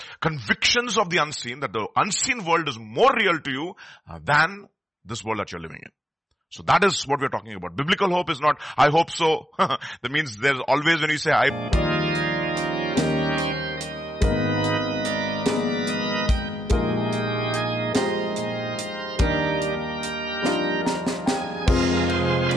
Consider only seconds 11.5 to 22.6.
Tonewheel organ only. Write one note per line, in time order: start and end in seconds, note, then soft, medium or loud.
11.50 11.68 A#2 soft
11.50 11.68 G#3 soft
11.50 11.68 D4 soft
11.73 12.93 D#3 soft
11.73 12.94 F3 soft
11.73 12.94 A#3 medium
11.73 12.94 D#4 medium
11.73 12.94 F4 medium
11.73 12.59 G#4 medium
12.55 12.96 C#4 soft
12.55 13.76 G4 soft
12.55 13.34 A#4 medium
12.96 13.51 D#3 soft
12.96 13.52 G3 soft
12.96 13.52 C#4 soft
13.37 13.81 C5 medium
13.77 14.21 D#5 medium
14.22 14.77 G#2 soft
14.22 14.77 D#3 soft
14.22 14.77 B3 medium
14.22 15.43 D#4 medium
14.22 15.06 B4 medium
15.05 16.26 A#4 medium
15.05 16.26 B4 medium
15.05 15.90 D5 medium
15.89 16.31 D#5 medium
16.30 16.48 G5 medium
16.73 17.92 A#2 medium
16.73 17.92 G#3 soft
16.73 17.93 D#4 medium
16.73 17.57 G4 medium
17.55 17.74 G#4 medium
17.96 18.37 D#4 medium
17.96 19.16 A#4 medium
17.96 19.23 C5 medium
18.38 18.75 A#2 soft
18.38 18.75 G#3 soft
18.38 18.75 D#4 soft
19.19 19.74 D#3 soft
19.19 19.75 G3 soft
19.19 20.82 A#3 medium
19.19 20.82 G4 medium
19.19 20.81 A#4 medium
19.19 19.75 D5 medium
21.27 21.69 G#4 medium
21.68 22.57 F2 medium
21.68 22.57 C3 medium
21.68 22.57 G#3 medium
21.68 22.48 F4 medium
21.68 22.10 A#4 medium
22.08 22.51 C5 medium
22.49 22.57 D4 medium
22.49 22.57 F4 medium
22.49 22.57 B4 loud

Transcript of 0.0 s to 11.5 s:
convictions of the unseen that the unseen world is more real to you uh, than this world that you're living in. So that is what we're talking about. Biblical hope is not, I hope so. that means there's always, when you say I